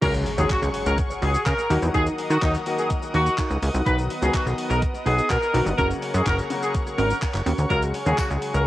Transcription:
0.02 C#2 F#3 G#3 C#4 F#4 G#4 A#4 C#5 F#5 C#6, kick, closed hi-hat, crash, impact, shaker
0.14 muted clean electric guitar stroke, shaker
0.26 muted clean electric guitar stroke, open hi-hat, shaker
0.38 D#2 F#3 G#3 C#4 F#4 G#4 C#5, shaker
0.50 F#4, muted clean electric guitar stroke, kick, clap, closed hi-hat, shaker
0.62 C#2, muted clean electric guitar stroke, shaker
0.74 open hi-hat, shaker
0.86 C#2 A#4, muted clean electric guitar stroke, shaker
0.98 kick, closed hi-hat, shaker
1.10 muted clean electric guitar stroke, shaker
1.22 C#2 F#4 G#4 C#5, open hi-hat, shaker
1.34 muted clean electric guitar stroke, shaker
1.46 C#3 A#4, kick, clap, closed hi-hat, shaker
1.58 muted clean electric guitar stroke, shaker
1.70 D#2 D#3 F#3 A#3 D#4 F#4 A#4 D#5 F#5 D#6, open hi-hat, shaker
1.82 E2, muted clean electric guitar stroke, shaker
1.94 D#2 D#4 F#4 G#4 A#4, kick, closed hi-hat, shaker
2.06 muted clean electric guitar stroke, shaker
2.18 muted clean electric guitar stroke, open hi-hat, shaker
2.30 D#3 D#4 F#4 A#4, shaker
2.42 D#2 D#3 F#3 A#3 D#4 F#4, muted clean electric guitar stroke, kick, clap, closed hi-hat, shaker
2.54 muted clean electric guitar stroke, shaker
2.66 D#3 F#3 A#3 F#4, open hi-hat, shaker
2.78 G#4, muted clean electric guitar stroke, shaker
2.90 kick, closed hi-hat, shaker
3.02 muted clean electric guitar stroke, shaker
3.14 D#2 D#4 F#4 A#4, open hi-hat, shaker
3.26 muted clean electric guitar stroke, shaker
3.38 D#4 F#4 A#4, kick, clap, closed hi-hat, shaker
3.50 C#2, muted clean electric guitar stroke, shaker
3.62 C#2, muted clean electric guitar stroke, open hi-hat, shaker
3.73 C2 D#4 F#4 A#4, shaker
3.85 B1 D#3 F#3 B3 D#4 F#4 B4 D#5, kick, closed hi-hat, shaker
3.97 muted clean electric guitar stroke, shaker
4.10 muted clean electric guitar stroke, open hi-hat, shaker
4.21 C#2 D#3 F#3 B3 D#4 F#4 G#4 B4, shaker
4.34 F#4, muted clean electric guitar stroke, kick, clap, closed hi-hat, shaker
4.46 B1, muted clean electric guitar stroke, shaker
4.58 open hi-hat, shaker
4.70 B1 A#4, muted clean electric guitar stroke, shaker
4.82 kick, closed hi-hat, shaker
4.94 muted clean electric guitar stroke, shaker
5.06 B1 D#4 F#4 G#4 B4, open hi-hat, shaker
5.18 muted clean electric guitar stroke, shaker
5.30 B2 A#4, kick, clap, closed hi-hat, shaker
5.42 muted clean electric guitar stroke, shaker
5.54 B1 D#3 F#3 B3 D#4 F#4 B4, open hi-hat, shaker
5.66 G1, muted clean electric guitar stroke, shaker
5.78 F#1 C#3 F#3 A#3 C#4 F#4 A#4 C#5 C#6, kick, closed hi-hat, shaker
5.90 muted clean electric guitar stroke, shaker
6.02 muted clean electric guitar stroke, open hi-hat, shaker
6.14 F#2 C#4 F#4 G#4 A#4, shaker
6.26 F#1 C#3 F#3 A#3 F#4 A#4, muted clean electric guitar stroke, kick, clap, closed hi-hat, shaker
6.38 muted clean electric guitar stroke, shaker
6.50 C#3 F#3 A#3 F#4, open hi-hat, shaker
6.62 G#4, muted clean electric guitar stroke, shaker
6.74 kick, closed hi-hat, shaker
6.86 muted clean electric guitar stroke, shaker
6.98 G#1 C#4 F#4 A#4, open hi-hat, shaker
7.10 muted clean electric guitar stroke, shaker
7.22 muted clean electric guitar stroke, kick, clap, closed hi-hat, shaker
7.34 F#1, muted clean electric guitar stroke, clap, shaker
7.46 D#2 C#4 F#4 A#4, open hi-hat, shaker
7.58 D2 C#4 F#4 A#4, shaker
7.70 C#2 C#3 F#3 G#3 F#4 G#4 A#4 C#5, kick, closed hi-hat, shaker
7.82 muted clean electric guitar stroke, shaker
7.94 muted clean electric guitar stroke, open hi-hat, shaker
8.06 D#2 C#3 F#3 G#3 F#4 G#4 C#5, shaker
8.18 F#4, muted clean electric guitar stroke, kick, clap, closed hi-hat, tambourine, shaker
8.30 C#2, muted clean electric guitar stroke, shaker
8.42 open hi-hat, shaker
8.54 C#2 A#4, muted clean electric guitar stroke, shaker

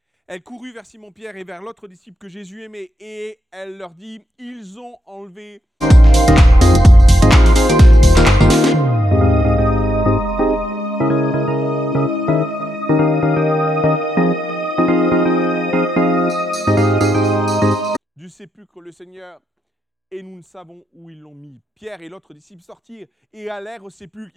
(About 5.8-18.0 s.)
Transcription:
Already playing: D#4 A#4 C5 F5 G5 C6
5.81 D#3 C#4 D#4 G4 A#4 G5, closed hi-hat, tambourine
5.90 kick, closed hi-hat, tambourine
6.04 snare
6.14 open hi-hat, tambourine
6.27 D#1 D#3 C#4 D#4 G4 A#4 D#5, snare, closed hi-hat, tambourine
6.37 kick, snare, clap, closed hi-hat, tambourine
6.61 F2 F3 C4 D#4 F4 G#4 D#5, open hi-hat, tambourine
6.75 F1, closed hi-hat, tambourine
6.84 F1 C5, kick, closed hi-hat, tambourine
7.00 tambourine
7.08 F1 G#5, open hi-hat, tambourine
7.22 G#1 F3 C4 D#4 F4 G#4 D#5, closed hi-hat, tambourine
7.32 F3 C4 D#4 F4 G#4 F5, kick, snare, clap, closed hi-hat, tambourine
7.46 open hi-hat, tambourine
7.55 C4 D#4 F4 G#4 F5, open hi-hat, tambourine
7.70 D#3 A#3 D#4 F4 G4 G5, closed hi-hat, tambourine
7.79 D#4, kick, snare, closed hi-hat, tambourine
7.93 tambourine
8.03 D#1, open hi-hat, tambourine
8.09 A#4
8.16 D#3 A#3 D#4 F4 G4 F5, snare, clap, closed hi-hat, tambourine
8.23 G1 F5 G5, clap, closed hi-hat, tambourine
8.40 G1 D#3 A#3 D#4 F4 G4 F5, tambourine
8.50 snare, open hi-hat, tambourine
8.64 snare, closed hi-hat, tambourine
8.74 G#3 D#5 D#6, sub drop
8.83 D#5
9.11 G#2 C4 D#4 G4 G#4 D#5
9.17 G#2 C4 D#4 G4 G#4 F5 A#5
9.45 G#2 C4 D#4 G4 G#4 F5
9.58 G#2 C4 D#4 G4 G#4 G5 C6
10.06 G#2 C4 D#4 G4 G#4 D#5
10.39 C4 D#4 G4 G#4 D#5
10.63 C#4
11.00 C#3 C#4 E4 G#4 A#4 E5
11.10 C#3 C#4 E4 G#4 A#4 G#5
11.26 E4
11.34 C#3 C#4 E4 G#4 A#4 G#5
11.48 C#3 C#4 E4 G#4 A#4 A#5
11.95 C#3 C#4 E4 G#4 A#4 E5
12.28 D#3 C#4 E4 G#4 A#4 E5
12.52 D#4
12.83 A#4
12.89 D#3 C#4 D#4 G4 A#4 D#5
12.95 F5
12.99 D#3 C#4 D#4 G4 A#4 F5 G5
13.23 D#3 C#4 D#4 G4 A#4 F5
13.36 D#3 C#4 D#4 G4 A#4 G5
13.84 D#3 C#4 D#4 G4 A#4 D#5
14.17 F3 C4 D#4 F4 G#4 D#5
14.51 C5
14.78 F3 C4 D#4 F4 G#4 D#5
14.88 F3 C4 D#4 F4 G#4 F5
15.12 F3 C4 D#4 F4 G#4 F5
15.25 F3 C4 D#4 F4 G#4 G5
15.73 F3 C4 D#4 F4 G#4 F5
15.96 F3 C4 D#4 F4 G#4 F5
16.30 G#3, tambourine
16.53 D#5, tambourine
16.67 G#2 C4 D#4 G4 G#4 D#5, tambourine
16.74 G#2 C4 D#4 G4 G#4 F5 C6, tambourine
16.87 A#5
17.01 G#2 C4 D#4 G4 G#4 F5, tambourine
17.14 G#2 C4 D#4 G4 G#4 G5, tambourine
17.24 tambourine
17.48 tambourine
17.62 G#2 C4 D#4 G4 G#4 D#5, tambourine
17.71 tambourine
17.84 tambourine

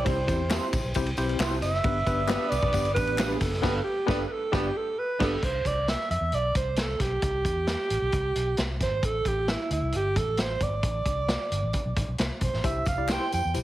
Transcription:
Already playing: G3 C4 E4 C5
0.05 C2 C4 E4 G4 C5, kick, ride, tambourine
0.27 E2 C4 E4 G4 C5, kick, ride, tambourine
0.50 C4 E4 G4 C5, snare, clap, ride, tambourine
0.73 A1, kick, ride, tambourine
0.84 B1
0.94 C2 C4 E4 G4 C5, kick, ride, tambourine
1.06 ride
1.17 B1 C4 E4 G4 C5, ride, tambourine
1.29 ride
1.39 C2 E4 G4 C5, snare, clap, ride, tambourine
1.51 C4 E4 G4 C5
1.62 F#1 E5, snare, ride, tambourine
1.74 snare
1.84 G1 G3 B3 D4 G4 B4, kick, ride
2.06 G1 B3 D4 G4 B4, kick, ride, tambourine
2.27 B3 D4 G4 B4, snare, clap, ride, tambourine
2.50 C2 D5, ride, tambourine
2.63 B1, kick
2.73 G1 B3 D4 G4 B4, kick, ride, tambourine
2.85 ride
2.94 A1 B3 D4 G4 B4, kick, ride, tambourine
3.07 ride
3.18 D4 G4 B4, snare, clap, ride, tambourine
3.28 B3 D4 G4 B4
3.35 G#4
3.40 F#1 A4, kick, snare, open hi-hat, ride, tambourine
3.53 snare
3.62 G1 G3 B3 D4 G4 B4, kick, snare, crash
3.84 G4
4.06 G1 G3 B3 D4 G4 A4 B4, kick, snare
4.28 A4 B4
4.52 G1 G3 B3 D4 G4 B4, kick, snare
4.77 A4
4.99 B4
5.19 G1 G3 B3 D4 G4 A4 B4, kick, snare, crash
5.43 C2 C5, kick, closed hi-hat
5.65 C2 D5, kick, closed hi-hat
5.88 E5, snare, closed hi-hat
6.01 snare
6.10 F2 E5, closed hi-hat
6.21 E2
6.32 B1 D5, closed hi-hat
6.55 C2 C5, kick, closed hi-hat
6.76 A4, snare, closed hi-hat
7.00 B1 G4, kick, snare, closed hi-hat
7.22 C2, kick, closed hi-hat
7.45 E2, kick, closed hi-hat
7.67 snare, closed hi-hat
7.90 A1, closed hi-hat
8.02 B1
8.12 C2, kick, closed hi-hat
8.35 B1, closed hi-hat
8.57 C2, snare, closed hi-hat
8.80 G#1 C5, kick, snare, closed hi-hat
9.03 A1 A4, kick, closed hi-hat
9.25 A1 G4, kick, closed hi-hat
9.48 E4, snare, closed hi-hat
9.71 D2 E4, closed hi-hat
9.82 C2
9.92 G1 G4, closed hi-hat
10.16 A1 A4, kick, closed hi-hat
10.37 snare, closed hi-hat
10.42 C5
10.60 G#1 D5, kick, closed hi-hat
10.83 A1, kick, closed hi-hat
11.06 C2, kick, closed hi-hat
11.28 snare, closed hi-hat
11.51 G1, closed hi-hat
11.63 A1
11.73 kick, closed hi-hat
11.85 B1
11.96 A1, kick, closed hi-hat
12.09 B1
12.18 C2, snare, closed hi-hat
12.41 B1 C5, kick, closed hi-hat
12.53 A1, snare
12.64 C2 E4 G4 C5 E5, kick, closed hi-hat, tambourine
12.86 C2 F5, kick, closed hi-hat, tambourine
12.98 E4 G4 D5
13.09 E4 G4 C5 G5, snare, clap, closed hi-hat, tambourine
13.20 E4 G4 C5, snare
13.32 F2 G5, closed hi-hat, tambourine
13.45 E2
13.54 B1 E4 G4 C5, closed hi-hat, tambourine

